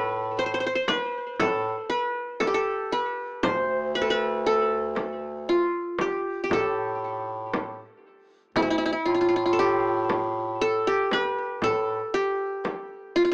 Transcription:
Already playing: A2 A4 B4
0.39 C5
0.46 C5
0.54 C5
0.60 C5
0.66 C5
0.75 C5
0.88 B4, darbuka tek, frame drum
1.39 A2 A4, darbuka dum, frame drum
1.90 B4
2.40 A4, darbuka tek, frame drum
2.47 G4
2.54 A4
2.92 B4
3.43 D2 C5, darbuka dum, frame drum
3.95 B4
4.02 A4
4.10 B4
4.46 A4
4.95 darbuka tek, frame drum
5.49 F4
5.99 G4, darbuka tek, frame drum
6.44 G4
6.50 A2 A4, darbuka dum, frame drum
7.54 darbuka tek, frame drum
8.54 D2 E4, frame drum, darbuka dum
8.62 E4
8.70 E4
8.78 E4
8.86 E4
8.93 E4
9.06 A2 F4
9.15 F4
9.21 F4
9.29 F4
9.36 F4
9.46 F4
9.53 A4
9.59 G4
10.10 darbuka tek, frame drum
10.61 A4
10.87 G4
11.11 B4, darbuka tek, frame drum
11.61 A2 A4, frame drum, darbuka dum
12.14 G4
12.64 darbuka tek, frame drum
13.16 F4
13.25 F4

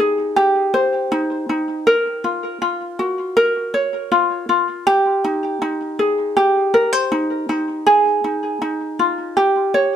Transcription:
Already playing: D#4 G4
0.00 G#4
0.36 G4
0.74 C5
1.12 D#4
1.49 D#4
1.87 A#4
2.24 F4
2.62 F4
2.99 F#4
3.37 A#4
3.74 C#5
4.12 F4
4.49 F4
4.87 G4
5.24 D#4
5.62 D#4
5.99 G#4
6.37 G4
6.74 A#4
6.93 C5
7.12 D#4
7.49 D#4
7.87 G#4
8.24 D#4
8.62 D#4
8.99 F4
9.37 G4
9.74 C#5

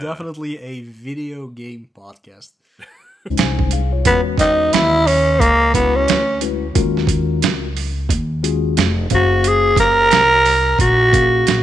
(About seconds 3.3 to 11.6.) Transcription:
Already playing: G#3 C#4 D#4
3.37 C2 C5 G#5, snare, closed hi-hat
3.59 kick
3.71 G#4 F5, closed hi-hat
3.93 F4 C#5
4.05 E2 E3 G#3 B3 C#4 F#4 B4, kick, closed hi-hat
4.38 D#4, kick, snare, closed hi-hat
4.73 D#2 E4, snare, closed hi-hat
5.07 C#4, open hi-hat
5.40 C#2 A#3, kick, closed hi-hat
5.74 G#3 B3 C#4 E4 F#4 B4, kick, closed hi-hat
5.96 C#4
6.08 D2, snare, closed hi-hat
6.41 G#3 C#4 E4 F#4 B4, closed hi-hat
6.75 D#2 G#3 C#4 F4 F#4 A#4, kick, closed hi-hat
6.97 snare
7.07 kick, closed hi-hat
7.42 C#2, snare, closed hi-hat
7.77 open hi-hat
8.09 D#2, kick, closed hi-hat
8.43 G#3 C#4 F4 F#4 G#4, closed hi-hat
8.77 F1, snare, closed hi-hat
9.10 F#1 A#3 C#4 G#4 C5 F5, kick, closed hi-hat
9.14 F#4
9.44 G#4, closed hi-hat
9.76 A#4, kick, snare, closed hi-hat
10.11 C2, snare, closed hi-hat
10.46 open hi-hat
10.79 A#1 F#4, kick, closed hi-hat
11.12 A#3 C#4 G#4 A#4 F5, kick, closed hi-hat
11.47 A#1, snare, closed hi-hat

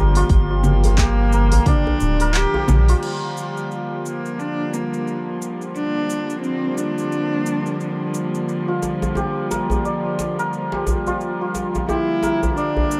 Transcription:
Already playing: G1 D3 F3 G3 A#3 F4 G4 A#4 D5 C6
0.15 F4, open hi-hat, djembe tone, cabasa
0.29 G1, kick, open hi-hat, cabasa
0.50 F4
0.64 A#3, djembe slap, low conga, cabasa
0.84 open hi-hat, djembe tone, cabasa
0.98 G4, kick, clap, open hi-hat, djembe tone
1.32 A#4, djembe slap, cabasa
1.52 open hi-hat, djembe bass, cabasa
1.66 D4 D5, kick, open hi-hat, low conga, cabasa
1.87 djembe bass
2.00 D1, cabasa
2.20 A#4, open hi-hat, cabasa
2.34 G4, clap, open hi-hat, cabasa
2.54 G4, djembe tone
2.68 A#1, djembe slap, low conga, cabasa
2.88 F4, open hi-hat, djembe slap, cabasa
3.02 D3 F3 G3 A#3, crash, cabasa
3.37 cabasa
3.57 cabasa
3.71 cabasa
4.06 A#3, cabasa
4.25 cabasa
4.39 D4, cabasa
4.73 A#3, cabasa
4.93 cabasa
5.07 cabasa
5.42 cabasa
5.61 cabasa
5.75 D4, cabasa
6.10 cabasa
6.30 cabasa
6.42 C4, cabasa
6.77 D4, cabasa
6.98 cabasa
7.12 cabasa
7.46 cabasa
7.66 cabasa
7.80 cabasa
8.14 cabasa
8.35 cabasa
8.49 cabasa
8.68 F4
8.82 djembe slap, cabasa
9.02 djembe tone, cabasa
9.15 G4, djembe tone, cabasa
9.51 A#4, djembe slap, cabasa
9.70 djembe bass, cabasa
9.85 D5, cabasa
10.19 djembe slap, cabasa
10.39 A#4, cabasa
10.53 cabasa
10.72 G4, djembe slap
10.87 djembe tone, djembe bass, cabasa
11.07 F4, djembe tone, cabasa
11.21 cabasa
11.41 F4
11.55 djembe slap, cabasa
11.75 djembe tone, cabasa
11.88 E4 G4, djembe tone, cabasa
12.23 A#4, djembe slap, cabasa
12.43 djembe bass, cabasa
12.57 D4 D5, cabasa
12.77 djembe bass
12.91 cabasa

